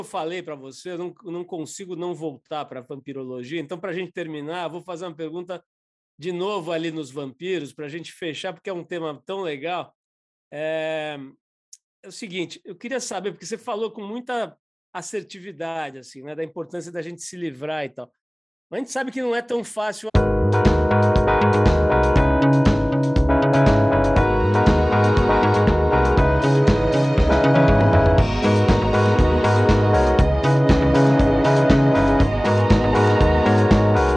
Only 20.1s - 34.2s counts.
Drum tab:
CC |----------------|----------------|----------------|----------------|
HH |x--xx--xx--xx--x|x--xx--xx--xx--x|x--xx--xx--xx--x|x-oxx-ox--------|
CP |----x-------x---|----x-------x---|----x-------x---|----x-----------|
SD |----o-------o---|----o-------o---|----o-------o---|----o---oo------|
T1 |----------------|----------------|----------------|-----------o----|
T2 |----------------|----------------|----------------|-------------o--|
FT |----------------|----------------|----------------|--------------oo|
BD |o---o---o---o---|o---o---o---o---|o---o---o---o---|o---o---o---o---|

CC |x---------------|----------------|----------------|
HH |--oxx-oxx-oxx-ox|x-oxx-oxx-oxx-ox|x-oxx-oxx-oxx-ox|
CP |----x-------x---|----x-------x---|----x-------x---|
SD |----o--o----o---|----o--o----o---|----o--o----o---|
T1 |----------------|----------------|----------------|
T2 |----------------|----------------|----------------|
FT |----------------|----------------|----------------|
BD |o---o---o---o---|o---o---o---o---|o---o---o---o---|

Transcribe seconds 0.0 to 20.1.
eu falei para você, eu não, não consigo não voltar para a vampirologia. Então, para a gente terminar, vou fazer uma pergunta de novo ali nos vampiros para a gente fechar, porque é um tema tão legal. É, é o seguinte, eu queria saber porque você falou com muita assertividade, assim, né, da importância da gente se livrar e tal. Mas a gente sabe que não é tão fácil